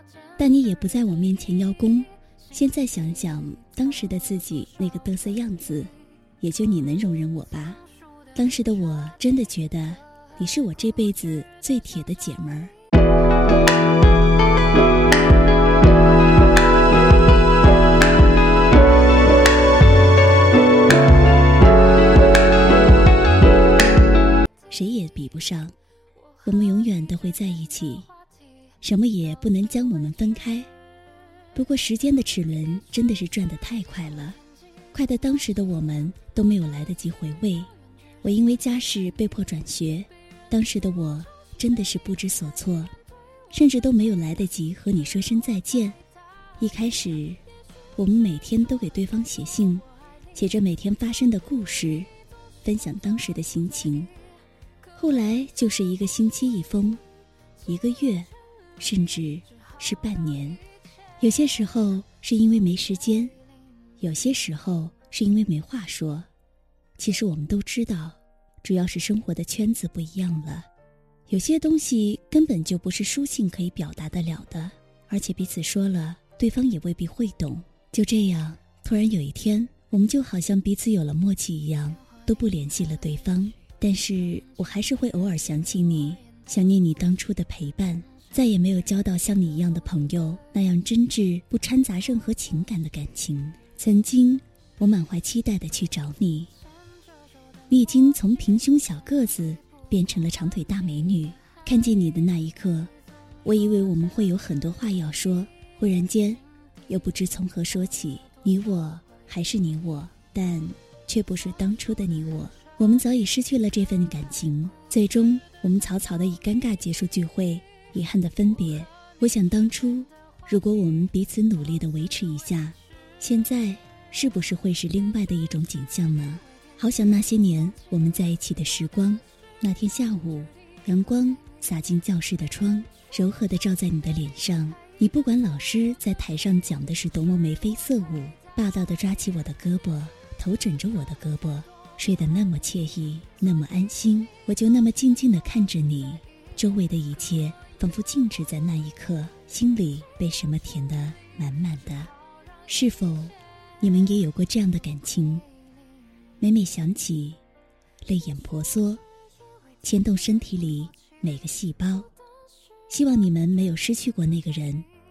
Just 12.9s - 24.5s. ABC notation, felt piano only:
X:1
M:4/4
L:1/16
Q:1/4=83
K:Emix
V:1 name="Felt piano"
[E,B,FGd]2 z [E,B,FGd]6 z [E,B,FGe]4- [E,B,FGe] z | [E,B,FGd]2 z [E,B,FGd]2 z [E,B,FG^AB]3 z [E,B,FGd]4- [E,B,FGd] z | [B,,B,DAc]2 z [B,,B,DAc]6 z [B,,B,DAB]2 [C,B,^EA=e]3 z | [F,CGAe]2 z [F,CGAc]2 z [F,CGAB]3 z [F,CGAB]4- [F,CGAB] z |]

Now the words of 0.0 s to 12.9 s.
但你也不在我面前邀功。现在想想，当时的自己那个嘚瑟样子，也就你能容忍我吧。当时的我真的觉得，你是我这辈子最铁的姐们儿，